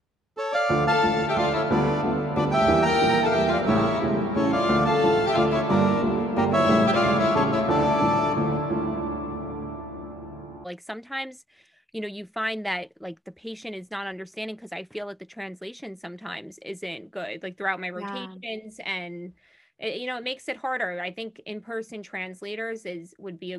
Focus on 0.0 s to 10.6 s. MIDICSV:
0, 0, Header, 1, 4, 480
1, 0, Start_track
1, 0, Key_signature, -1, "minor"
1, 0, Tempo, 333704
1, 992, Time_signature, 3, 2, 24, 8
1, 15310, End_track
2, 0, Start_track
2, 0, Title_t, "Bandoneon"
2, 0, Program_c, 0, 23
2, 537, Note_on_c, 0, 69, 58
2, 561, Note_on_c, 0, 73, 71
2, 748, Note_off_c, 0, 69, 0
2, 752, Note_on_c, 0, 74, 61
2, 781, Note_on_c, 0, 77, 79
2, 782, Note_off_c, 0, 73, 0
2, 1201, Note_off_c, 0, 74, 0
2, 1228, Note_off_c, 0, 77, 0
2, 1250, Note_on_c, 0, 77, 76
2, 1258, Note_on_c, 0, 81, 88
2, 1805, Note_off_c, 0, 77, 0
2, 1809, Note_off_c, 0, 81, 0
2, 1864, Note_on_c, 0, 79, 73
2, 1870, Note_on_c, 0, 76, 56
2, 1967, Note_off_c, 0, 76, 0
2, 1974, Note_off_c, 0, 79, 0
2, 1990, Note_on_c, 0, 74, 61
2, 1991, Note_on_c, 0, 77, 76
2, 2197, Note_off_c, 0, 74, 0
2, 2198, Note_off_c, 0, 77, 0
2, 2224, Note_on_c, 0, 76, 68
2, 2239, Note_on_c, 0, 73, 52
2, 2325, Note_off_c, 0, 76, 0
2, 2337, Note_off_c, 0, 73, 0
2, 2458, Note_on_c, 0, 74, 67
2, 2467, Note_on_c, 0, 71, 51
2, 2889, Note_off_c, 0, 74, 0
2, 2894, Note_off_c, 0, 71, 0
2, 3408, Note_on_c, 0, 74, 79
2, 3425, Note_on_c, 0, 71, 58
2, 3510, Note_off_c, 0, 74, 0
2, 3523, Note_off_c, 0, 71, 0
2, 3615, Note_on_c, 0, 79, 94
2, 3649, Note_on_c, 0, 76, 65
2, 4064, Note_on_c, 0, 82, 103
2, 4077, Note_off_c, 0, 76, 0
2, 4089, Note_off_c, 0, 79, 0
2, 4110, Note_on_c, 0, 79, 79
2, 4631, Note_off_c, 0, 82, 0
2, 4647, Note_on_c, 0, 81, 76
2, 4656, Note_off_c, 0, 79, 0
2, 4690, Note_on_c, 0, 77, 66
2, 4778, Note_off_c, 0, 81, 0
2, 4778, Note_on_c, 0, 79, 86
2, 4801, Note_off_c, 0, 77, 0
2, 4830, Note_on_c, 0, 76, 70
2, 5026, Note_on_c, 0, 77, 76
2, 5040, Note_off_c, 0, 79, 0
2, 5042, Note_off_c, 0, 76, 0
2, 5076, Note_on_c, 0, 74, 56
2, 5139, Note_off_c, 0, 77, 0
2, 5177, Note_off_c, 0, 74, 0
2, 5269, Note_on_c, 0, 76, 70
2, 5298, Note_on_c, 0, 73, 49
2, 5726, Note_off_c, 0, 76, 0
2, 5741, Note_off_c, 0, 73, 0
2, 6276, Note_on_c, 0, 73, 68
2, 6280, Note_on_c, 0, 69, 60
2, 6493, Note_off_c, 0, 73, 0
2, 6494, Note_off_c, 0, 69, 0
2, 6508, Note_on_c, 0, 77, 78
2, 6520, Note_on_c, 0, 74, 58
2, 6954, Note_off_c, 0, 77, 0
2, 6961, Note_off_c, 0, 74, 0
2, 6976, Note_on_c, 0, 81, 88
2, 7007, Note_on_c, 0, 77, 76
2, 7558, Note_off_c, 0, 77, 0
2, 7577, Note_on_c, 0, 79, 78
2, 7602, Note_off_c, 0, 81, 0
2, 7611, Note_on_c, 0, 76, 61
2, 7697, Note_on_c, 0, 77, 83
2, 7706, Note_off_c, 0, 79, 0
2, 7712, Note_off_c, 0, 76, 0
2, 7742, Note_on_c, 0, 74, 56
2, 7808, Note_off_c, 0, 77, 0
2, 7843, Note_off_c, 0, 74, 0
2, 7941, Note_on_c, 0, 76, 70
2, 7973, Note_on_c, 0, 73, 58
2, 8051, Note_off_c, 0, 76, 0
2, 8075, Note_off_c, 0, 73, 0
2, 8180, Note_on_c, 0, 74, 70
2, 8208, Note_on_c, 0, 70, 51
2, 8629, Note_off_c, 0, 74, 0
2, 8644, Note_off_c, 0, 70, 0
2, 9167, Note_on_c, 0, 67, 59
2, 9168, Note_on_c, 0, 70, 74
2, 9269, Note_off_c, 0, 67, 0
2, 9270, Note_off_c, 0, 70, 0
2, 9396, Note_on_c, 0, 76, 95
2, 9397, Note_on_c, 0, 73, 72
2, 9831, Note_off_c, 0, 73, 0
2, 9869, Note_off_c, 0, 76, 0
2, 9891, Note_on_c, 0, 76, 68
2, 9897, Note_on_c, 0, 79, 94
2, 9936, Note_off_c, 0, 76, 0
2, 9941, Note_off_c, 0, 79, 0
2, 10000, Note_on_c, 0, 74, 69
2, 10010, Note_on_c, 0, 77, 82
2, 10318, Note_off_c, 0, 74, 0
2, 10323, Note_off_c, 0, 77, 0
2, 10346, Note_on_c, 0, 73, 61
2, 10350, Note_on_c, 0, 76, 73
2, 10558, Note_off_c, 0, 73, 0
2, 10561, Note_off_c, 0, 76, 0
2, 10575, Note_on_c, 0, 69, 65
2, 10589, Note_on_c, 0, 73, 85
2, 10680, Note_off_c, 0, 69, 0
2, 10691, Note_off_c, 0, 73, 0
2, 10817, Note_on_c, 0, 73, 62
2, 10824, Note_on_c, 0, 76, 74
2, 10921, Note_off_c, 0, 73, 0
2, 10927, Note_off_c, 0, 76, 0
2, 11068, Note_on_c, 0, 69, 54
2, 11078, Note_on_c, 0, 74, 76
2, 11967, Note_off_c, 0, 69, 0
2, 11972, Note_off_c, 0, 74, 0
2, 15310, End_track
3, 0, Start_track
3, 0, Title_t, "Violin"
3, 0, Program_c, 1, 40
3, 1275, Note_on_c, 1, 69, 76
3, 1818, Note_off_c, 1, 69, 0
3, 1849, Note_on_c, 1, 67, 65
3, 1955, Note_off_c, 1, 67, 0
3, 1970, Note_on_c, 1, 65, 71
3, 2187, Note_off_c, 1, 65, 0
3, 2204, Note_on_c, 1, 64, 62
3, 2310, Note_off_c, 1, 64, 0
3, 2429, Note_on_c, 1, 62, 52
3, 2874, Note_off_c, 1, 62, 0
3, 3399, Note_on_c, 1, 62, 68
3, 3503, Note_off_c, 1, 62, 0
3, 3619, Note_on_c, 1, 67, 75
3, 4060, Note_off_c, 1, 67, 0
3, 4082, Note_on_c, 1, 70, 87
3, 4640, Note_off_c, 1, 70, 0
3, 4655, Note_on_c, 1, 69, 72
3, 4775, Note_off_c, 1, 69, 0
3, 4784, Note_on_c, 1, 67, 73
3, 5006, Note_off_c, 1, 67, 0
3, 5014, Note_on_c, 1, 65, 65
3, 5129, Note_off_c, 1, 65, 0
3, 5258, Note_on_c, 1, 64, 58
3, 5720, Note_off_c, 1, 64, 0
3, 6258, Note_on_c, 1, 61, 61
3, 6483, Note_off_c, 1, 61, 0
3, 6489, Note_on_c, 1, 65, 71
3, 6944, Note_off_c, 1, 65, 0
3, 6969, Note_on_c, 1, 69, 79
3, 7537, Note_off_c, 1, 69, 0
3, 7572, Note_on_c, 1, 67, 71
3, 7676, Note_off_c, 1, 67, 0
3, 7685, Note_on_c, 1, 65, 65
3, 7798, Note_off_c, 1, 65, 0
3, 7930, Note_on_c, 1, 64, 65
3, 8042, Note_off_c, 1, 64, 0
3, 8185, Note_on_c, 1, 62, 54
3, 8632, Note_off_c, 1, 62, 0
3, 9160, Note_on_c, 1, 58, 74
3, 9264, Note_off_c, 1, 58, 0
3, 9384, Note_on_c, 1, 64, 84
3, 9823, Note_off_c, 1, 64, 0
3, 9879, Note_on_c, 1, 67, 90
3, 9927, Note_off_c, 1, 67, 0
3, 9979, Note_on_c, 1, 65, 73
3, 10306, Note_off_c, 1, 65, 0
3, 10346, Note_on_c, 1, 64, 73
3, 10558, Note_off_c, 1, 64, 0
3, 10595, Note_on_c, 1, 61, 71
3, 10696, Note_off_c, 1, 61, 0
3, 10840, Note_on_c, 1, 64, 66
3, 10939, Note_off_c, 1, 64, 0
3, 11068, Note_on_c, 1, 62, 56
3, 11967, Note_off_c, 1, 62, 0
3, 15310, End_track
4, 0, Start_track
4, 0, Title_t, "Upright piano"
4, 0, Program_c, 2, 0
4, 998, Note_on_c, 2, 50, 73
4, 1001, Note_on_c, 2, 53, 50
4, 1002, Note_on_c, 2, 38, 66
4, 1006, Note_on_c, 2, 57, 54
4, 1007, Note_on_c, 2, 65, 60
4, 1200, Note_off_c, 2, 38, 0
4, 1200, Note_off_c, 2, 53, 0
4, 1201, Note_off_c, 2, 50, 0
4, 1202, Note_off_c, 2, 57, 0
4, 1203, Note_off_c, 2, 65, 0
4, 1484, Note_on_c, 2, 50, 38
4, 1485, Note_on_c, 2, 53, 37
4, 1487, Note_on_c, 2, 45, 45
4, 1487, Note_on_c, 2, 65, 43
4, 1488, Note_on_c, 2, 33, 47
4, 1491, Note_on_c, 2, 57, 38
4, 1684, Note_off_c, 2, 50, 0
4, 1684, Note_off_c, 2, 53, 0
4, 1685, Note_off_c, 2, 45, 0
4, 1685, Note_off_c, 2, 65, 0
4, 1686, Note_off_c, 2, 33, 0
4, 1687, Note_off_c, 2, 57, 0
4, 1962, Note_on_c, 2, 53, 39
4, 1965, Note_on_c, 2, 38, 50
4, 1966, Note_on_c, 2, 50, 50
4, 1966, Note_on_c, 2, 57, 41
4, 1969, Note_on_c, 2, 65, 48
4, 2161, Note_off_c, 2, 53, 0
4, 2162, Note_off_c, 2, 38, 0
4, 2163, Note_off_c, 2, 50, 0
4, 2163, Note_off_c, 2, 57, 0
4, 2164, Note_off_c, 2, 65, 0
4, 2448, Note_on_c, 2, 59, 58
4, 2451, Note_on_c, 2, 50, 72
4, 2452, Note_on_c, 2, 55, 53
4, 2457, Note_on_c, 2, 38, 78
4, 2461, Note_on_c, 2, 65, 71
4, 2641, Note_off_c, 2, 59, 0
4, 2643, Note_off_c, 2, 55, 0
4, 2645, Note_off_c, 2, 50, 0
4, 2646, Note_off_c, 2, 38, 0
4, 2648, Note_off_c, 2, 65, 0
4, 2926, Note_on_c, 2, 38, 46
4, 2926, Note_on_c, 2, 50, 52
4, 2931, Note_on_c, 2, 55, 34
4, 2938, Note_on_c, 2, 59, 40
4, 2938, Note_on_c, 2, 65, 45
4, 3117, Note_off_c, 2, 38, 0
4, 3120, Note_off_c, 2, 55, 0
4, 3123, Note_off_c, 2, 50, 0
4, 3123, Note_off_c, 2, 59, 0
4, 3123, Note_off_c, 2, 65, 0
4, 3394, Note_on_c, 2, 50, 50
4, 3402, Note_on_c, 2, 38, 47
4, 3402, Note_on_c, 2, 55, 39
4, 3404, Note_on_c, 2, 59, 40
4, 3406, Note_on_c, 2, 65, 48
4, 3593, Note_off_c, 2, 38, 0
4, 3593, Note_off_c, 2, 55, 0
4, 3594, Note_off_c, 2, 59, 0
4, 3595, Note_off_c, 2, 65, 0
4, 3597, Note_off_c, 2, 50, 0
4, 3696, Note_on_c, 2, 37, 46
4, 3748, Note_off_c, 2, 37, 0
4, 3755, Note_on_c, 2, 38, 52
4, 3807, Note_off_c, 2, 38, 0
4, 3817, Note_on_c, 2, 39, 62
4, 3855, Note_on_c, 2, 52, 80
4, 3859, Note_on_c, 2, 40, 80
4, 3859, Note_on_c, 2, 55, 59
4, 3862, Note_on_c, 2, 58, 56
4, 3863, Note_on_c, 2, 67, 71
4, 3867, Note_off_c, 2, 39, 0
4, 4058, Note_off_c, 2, 40, 0
4, 4058, Note_off_c, 2, 52, 0
4, 4058, Note_off_c, 2, 55, 0
4, 4059, Note_off_c, 2, 58, 0
4, 4060, Note_off_c, 2, 67, 0
4, 4339, Note_on_c, 2, 52, 39
4, 4343, Note_on_c, 2, 46, 50
4, 4347, Note_on_c, 2, 55, 36
4, 4351, Note_on_c, 2, 58, 38
4, 4353, Note_on_c, 2, 34, 47
4, 4353, Note_on_c, 2, 67, 46
4, 4535, Note_off_c, 2, 52, 0
4, 4537, Note_off_c, 2, 46, 0
4, 4539, Note_off_c, 2, 55, 0
4, 4542, Note_off_c, 2, 34, 0
4, 4542, Note_off_c, 2, 58, 0
4, 4543, Note_off_c, 2, 67, 0
4, 4791, Note_on_c, 2, 52, 45
4, 4797, Note_on_c, 2, 67, 46
4, 4798, Note_on_c, 2, 40, 49
4, 4798, Note_on_c, 2, 55, 37
4, 4804, Note_on_c, 2, 58, 41
4, 5004, Note_off_c, 2, 40, 0
4, 5004, Note_off_c, 2, 55, 0
4, 5004, Note_off_c, 2, 67, 0
4, 5007, Note_off_c, 2, 52, 0
4, 5007, Note_off_c, 2, 58, 0
4, 5115, Note_on_c, 2, 30, 42
4, 5171, Note_off_c, 2, 30, 0
4, 5174, Note_on_c, 2, 31, 53
4, 5230, Note_on_c, 2, 32, 64
4, 5231, Note_off_c, 2, 31, 0
4, 5288, Note_off_c, 2, 32, 0
4, 5289, Note_on_c, 2, 49, 60
4, 5290, Note_on_c, 2, 45, 72
4, 5291, Note_on_c, 2, 55, 56
4, 5294, Note_on_c, 2, 33, 76
4, 5295, Note_on_c, 2, 64, 61
4, 5297, Note_on_c, 2, 57, 56
4, 5489, Note_off_c, 2, 49, 0
4, 5490, Note_off_c, 2, 45, 0
4, 5491, Note_off_c, 2, 55, 0
4, 5492, Note_off_c, 2, 33, 0
4, 5493, Note_off_c, 2, 64, 0
4, 5494, Note_off_c, 2, 57, 0
4, 5778, Note_on_c, 2, 55, 36
4, 5783, Note_on_c, 2, 57, 38
4, 5789, Note_on_c, 2, 49, 40
4, 5792, Note_on_c, 2, 40, 47
4, 5793, Note_on_c, 2, 28, 47
4, 5793, Note_on_c, 2, 64, 49
4, 5978, Note_off_c, 2, 55, 0
4, 5980, Note_off_c, 2, 57, 0
4, 5983, Note_off_c, 2, 49, 0
4, 5984, Note_off_c, 2, 40, 0
4, 5985, Note_off_c, 2, 28, 0
4, 5985, Note_off_c, 2, 64, 0
4, 6262, Note_on_c, 2, 57, 39
4, 6264, Note_on_c, 2, 33, 48
4, 6268, Note_on_c, 2, 49, 41
4, 6269, Note_on_c, 2, 55, 33
4, 6270, Note_on_c, 2, 45, 46
4, 6280, Note_on_c, 2, 64, 45
4, 6463, Note_off_c, 2, 57, 0
4, 6464, Note_off_c, 2, 33, 0
4, 6466, Note_off_c, 2, 49, 0
4, 6467, Note_off_c, 2, 45, 0
4, 6467, Note_off_c, 2, 55, 0
4, 6472, Note_off_c, 2, 64, 0
4, 6744, Note_on_c, 2, 53, 54
4, 6747, Note_on_c, 2, 38, 68
4, 6748, Note_on_c, 2, 50, 74
4, 6757, Note_on_c, 2, 65, 63
4, 6758, Note_on_c, 2, 57, 54
4, 6946, Note_off_c, 2, 53, 0
4, 6947, Note_off_c, 2, 38, 0
4, 6952, Note_off_c, 2, 50, 0
4, 6952, Note_off_c, 2, 65, 0
4, 6953, Note_off_c, 2, 57, 0
4, 7237, Note_on_c, 2, 53, 35
4, 7244, Note_on_c, 2, 45, 49
4, 7246, Note_on_c, 2, 33, 47
4, 7249, Note_on_c, 2, 50, 40
4, 7249, Note_on_c, 2, 57, 37
4, 7252, Note_on_c, 2, 65, 48
4, 7434, Note_off_c, 2, 53, 0
4, 7437, Note_off_c, 2, 45, 0
4, 7438, Note_off_c, 2, 33, 0
4, 7440, Note_off_c, 2, 50, 0
4, 7440, Note_off_c, 2, 57, 0
4, 7441, Note_off_c, 2, 65, 0
4, 7723, Note_on_c, 2, 50, 53
4, 7724, Note_on_c, 2, 53, 41
4, 7732, Note_on_c, 2, 38, 51
4, 7734, Note_on_c, 2, 65, 43
4, 7737, Note_on_c, 2, 57, 43
4, 7918, Note_off_c, 2, 53, 0
4, 7922, Note_off_c, 2, 38, 0
4, 7922, Note_off_c, 2, 50, 0
4, 7923, Note_off_c, 2, 65, 0
4, 7924, Note_off_c, 2, 57, 0
4, 8184, Note_on_c, 2, 50, 58
4, 8191, Note_on_c, 2, 55, 52
4, 8193, Note_on_c, 2, 65, 63
4, 8194, Note_on_c, 2, 58, 54
4, 8195, Note_on_c, 2, 31, 74
4, 8203, Note_on_c, 2, 43, 72
4, 8387, Note_off_c, 2, 50, 0
4, 8390, Note_off_c, 2, 55, 0
4, 8391, Note_off_c, 2, 65, 0
4, 8392, Note_off_c, 2, 31, 0
4, 8392, Note_off_c, 2, 58, 0
4, 8397, Note_off_c, 2, 43, 0
4, 8664, Note_on_c, 2, 55, 44
4, 8665, Note_on_c, 2, 50, 50
4, 8668, Note_on_c, 2, 38, 54
4, 8669, Note_on_c, 2, 58, 35
4, 8671, Note_on_c, 2, 65, 46
4, 8867, Note_off_c, 2, 55, 0
4, 8868, Note_off_c, 2, 38, 0
4, 8869, Note_off_c, 2, 58, 0
4, 8870, Note_off_c, 2, 50, 0
4, 8870, Note_off_c, 2, 65, 0
4, 9150, Note_on_c, 2, 50, 43
4, 9152, Note_on_c, 2, 58, 43
4, 9153, Note_on_c, 2, 31, 54
4, 9157, Note_on_c, 2, 65, 56
4, 9160, Note_on_c, 2, 55, 40
4, 9162, Note_on_c, 2, 43, 54
4, 9347, Note_off_c, 2, 50, 0
4, 9349, Note_off_c, 2, 31, 0
4, 9349, Note_off_c, 2, 58, 0
4, 9351, Note_off_c, 2, 65, 0
4, 9353, Note_off_c, 2, 55, 0
4, 9354, Note_off_c, 2, 43, 0
4, 9462, Note_on_c, 2, 30, 47
4, 9511, Note_off_c, 2, 30, 0
4, 9525, Note_on_c, 2, 31, 51
4, 9560, Note_on_c, 2, 32, 65
4, 9572, Note_off_c, 2, 31, 0
4, 9616, Note_on_c, 2, 33, 75
4, 9620, Note_off_c, 2, 32, 0
4, 9620, Note_on_c, 2, 49, 57
4, 9620, Note_on_c, 2, 57, 59
4, 9622, Note_on_c, 2, 45, 73
4, 9626, Note_on_c, 2, 55, 60
4, 9631, Note_on_c, 2, 64, 70
4, 9817, Note_off_c, 2, 33, 0
4, 9818, Note_off_c, 2, 57, 0
4, 9819, Note_off_c, 2, 49, 0
4, 9820, Note_off_c, 2, 45, 0
4, 9821, Note_off_c, 2, 55, 0
4, 9824, Note_off_c, 2, 64, 0
4, 10104, Note_on_c, 2, 55, 37
4, 10105, Note_on_c, 2, 49, 42
4, 10105, Note_on_c, 2, 57, 35
4, 10107, Note_on_c, 2, 64, 45
4, 10109, Note_on_c, 2, 40, 54
4, 10110, Note_on_c, 2, 28, 52
4, 10297, Note_off_c, 2, 49, 0
4, 10297, Note_off_c, 2, 55, 0
4, 10297, Note_off_c, 2, 57, 0
4, 10298, Note_off_c, 2, 64, 0
4, 10299, Note_off_c, 2, 40, 0
4, 10300, Note_off_c, 2, 28, 0
4, 10580, Note_on_c, 2, 45, 53
4, 10581, Note_on_c, 2, 49, 47
4, 10582, Note_on_c, 2, 55, 42
4, 10590, Note_on_c, 2, 33, 50
4, 10591, Note_on_c, 2, 57, 38
4, 10594, Note_on_c, 2, 64, 47
4, 10773, Note_off_c, 2, 45, 0
4, 10773, Note_off_c, 2, 49, 0
4, 10773, Note_off_c, 2, 55, 0
4, 10778, Note_off_c, 2, 33, 0
4, 10778, Note_off_c, 2, 57, 0
4, 10780, Note_off_c, 2, 64, 0
4, 11046, Note_on_c, 2, 50, 73
4, 11054, Note_on_c, 2, 57, 59
4, 11058, Note_on_c, 2, 38, 76
4, 11058, Note_on_c, 2, 53, 55
4, 11059, Note_on_c, 2, 64, 65
4, 11247, Note_off_c, 2, 50, 0
4, 11250, Note_off_c, 2, 57, 0
4, 11252, Note_off_c, 2, 38, 0
4, 11252, Note_off_c, 2, 53, 0
4, 11252, Note_off_c, 2, 64, 0
4, 11519, Note_on_c, 2, 45, 47
4, 11525, Note_on_c, 2, 50, 36
4, 11525, Note_on_c, 2, 53, 38
4, 11525, Note_on_c, 2, 57, 38
4, 11528, Note_on_c, 2, 33, 49
4, 11529, Note_on_c, 2, 64, 46
4, 11725, Note_off_c, 2, 45, 0
4, 11728, Note_off_c, 2, 50, 0
4, 11728, Note_off_c, 2, 53, 0
4, 11728, Note_off_c, 2, 57, 0
4, 11729, Note_off_c, 2, 33, 0
4, 11730, Note_off_c, 2, 64, 0
4, 12030, Note_on_c, 2, 53, 39
4, 12031, Note_on_c, 2, 50, 50
4, 12036, Note_on_c, 2, 57, 36
4, 12038, Note_on_c, 2, 38, 53
4, 12042, Note_on_c, 2, 64, 44
4, 12228, Note_off_c, 2, 53, 0
4, 12229, Note_off_c, 2, 50, 0
4, 12231, Note_off_c, 2, 57, 0
4, 12232, Note_off_c, 2, 38, 0
4, 12234, Note_off_c, 2, 64, 0
4, 12501, Note_on_c, 2, 65, 48
4, 12507, Note_on_c, 2, 64, 42
4, 12510, Note_on_c, 2, 62, 37
4, 12516, Note_on_c, 2, 38, 45
4, 15310, Note_off_c, 2, 38, 0
4, 15310, Note_off_c, 2, 62, 0
4, 15310, Note_off_c, 2, 64, 0
4, 15310, Note_off_c, 2, 65, 0
4, 15310, End_track
0, 0, End_of_file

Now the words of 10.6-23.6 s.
Like sometimes you know you find that like the patient is not understanding because i feel that the translation sometimes isn't good like throughout my rotations yeah. and it, you know it makes it harder i think in-person translators is would be a